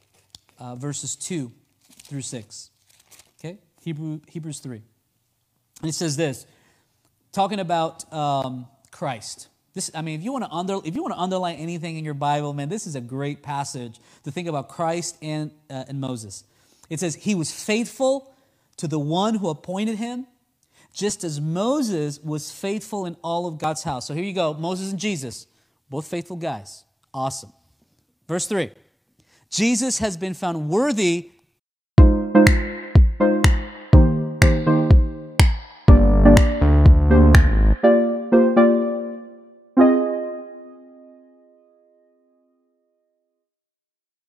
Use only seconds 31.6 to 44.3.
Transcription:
31.98 32.20 G#3 medium
31.98 32.20 D#4 medium
31.98 32.20 F4 medium
31.98 32.20 C5 medium
31.98 kick loud
32.34 32.85 G#3 medium
32.34 32.85 D#4 medium
32.34 32.85 F4 medium
32.34 32.85 C5 medium
32.47 finger snap loud
32.47 kick loud
32.95 kick loud
33.20 33.63 G#3 medium
33.20 33.63 D#4 medium
33.20 33.63 F4 medium
33.20 33.63 C5 loud
33.44 finger snap loud
33.44 kick loud
33.93 34.22 D#3 medium
33.93 34.22 A#3 medium
33.93 34.22 D#4 medium
33.93 34.22 G4 medium
33.93 34.22 C5 medium
33.93 kick loud
34.42 34.56 D#3 medium
34.42 34.56 A#3 medium
34.42 34.56 D#4 medium
34.42 34.56 G4 medium
34.42 34.57 C5 medium
34.42 finger snap loud
34.42 kick loud
34.66 35.24 D#3 medium
34.66 35.24 A#3 medium
34.66 35.24 D#4 medium
34.66 35.24 G4 medium
34.66 35.24 C5 medium
34.91 kick loud
35.39 finger snap loud
35.39 kick loud
35.88 36.39 G1 loud
35.88 36.10 A#3 medium
35.88 36.10 D4 medium
35.88 36.10 G4 medium
35.88 36.10 D5 loud
35.88 kick loud
36.25 36.75 A#3 medium
36.25 36.75 D4 medium
36.25 36.75 G4 medium
36.25 36.76 D5 medium
36.37 finger snap loud
36.37 kick loud
36.61 37.48 D2 medium
36.86 kick loud
37.10 37.53 A#3 medium
37.10 37.54 D4 medium
37.10 37.54 G4 medium
37.10 37.54 C5 loud
37.35 finger snap loud
37.35 kick loud
37.47 37.72 G#1 medium
37.83 38.12 A#3 medium
37.83 38.12 F4 medium
37.83 38.12 G4 medium
37.83 38.12 D5 medium
38.32 38.46 A#3 medium
38.32 38.47 F4 medium
38.32 38.47 G4 medium
38.32 38.47 C5 medium
38.56 39.14 A#3 medium
38.56 39.14 F4 medium
38.56 39.14 G4 medium
38.56 39.14 D5 medium
39.77 43.38 C4 medium
39.77 43.39 F4 medium
39.77 43.40 G#4 medium
39.77 43.42 D#5 medium

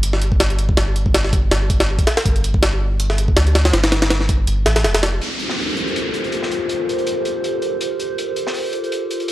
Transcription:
0.00 0.76 G1 loud
0.00 closed hi-hat medium
0.13 snare soft
0.22 closed hi-hat medium
0.32 kick medium
0.40 snare loud
0.40 closed hi-hat medium
0.50 closed hi-hat soft
0.59 closed hi-hat medium
0.69 kick medium
0.77 1.50 G1 loud
0.77 snare loud
0.77 closed hi-hat medium
0.96 closed hi-hat medium
1.06 kick medium
1.14 snare loud
1.14 closed hi-hat medium
1.25 snare soft
1.33 kick medium
1.33 closed hi-hat medium
1.51 2.05 G1 medium
1.51 snare loud
1.51 closed hi-hat medium
1.70 kick medium
1.70 closed hi-hat medium
1.80 snare loud
1.80 closed hi-hat medium
1.99 kick medium
1.99 closed hi-hat medium
2.07 snare loud
2.07 closed hi-hat medium
2.17 snare loud
2.17 closed hi-hat medium
2.25 3.35 G1 loud
2.25 kick loud
2.25 closed hi-hat medium
2.36 closed hi-hat soft
2.44 closed hi-hat medium
2.54 kick loud
2.63 snare loud
2.63 closed hi-hat medium
3.00 closed hi-hat medium
3.10 snare soft
3.18 closed hi-hat medium
3.28 kick medium
3.36 3.72 D2 medium
3.36 snare loud
3.36 closed hi-hat medium
3.47 closed hi-hat soft
3.55 snare loud
3.55 closed hi-hat medium
3.65 snare loud
3.65 closed hi-hat medium
3.73 4.46 G1 loud
3.73 snare loud
3.73 closed hi-hat medium
3.84 snare loud
3.84 closed hi-hat medium
3.92 snare loud
3.92 closed hi-hat medium
4.02 snare loud
4.02 closed hi-hat medium
4.10 snare loud
4.10 closed hi-hat medium
4.21 snare soft
4.29 kick medium
4.29 closed hi-hat medium
4.47 4.65 G1 medium
4.47 closed hi-hat medium
4.66 4.86 A1 medium
4.66 snare loud
4.66 closed hi-hat medium
4.76 snare loud
4.76 closed hi-hat medium
4.84 5.20 F1 medium
4.84 snare loud
4.84 closed hi-hat medium
4.95 snare loud
4.95 closed hi-hat medium
5.03 snare loud
5.03 closed hi-hat medium
5.21 9.31 F4 medium
5.21 9.31 G4 medium
5.21 9.31 A4 medium
5.21 9.31 A#4 medium
5.21 9.31 C5 medium
5.21 closed hi-hat medium
5.21 downlifter medium
5.39 closed hi-hat medium
5.49 snare soft
5.58 open hi-hat medium
5.77 closed hi-hat medium
5.87 closed hi-hat soft
5.96 closed hi-hat medium
6.14 closed hi-hat medium
6.24 closed hi-hat soft
6.32 closed hi-hat medium
6.43 snare soft
6.51 closed hi-hat medium
6.69 closed hi-hat medium
6.89 closed hi-hat medium
6.98 closed hi-hat soft
7.07 closed hi-hat medium
7.25 closed hi-hat medium
7.44 closed hi-hat medium
7.62 closed hi-hat medium
7.81 closed hi-hat medium
8.00 closed hi-hat medium
8.18 closed hi-hat medium
8.36 closed hi-hat medium
8.47 snare soft
8.54 open hi-hat medium
8.73 closed hi-hat medium
8.84 closed hi-hat soft
8.92 closed hi-hat medium
9.11 closed hi-hat medium
9.20 closed hi-hat soft
9.28 closed hi-hat medium

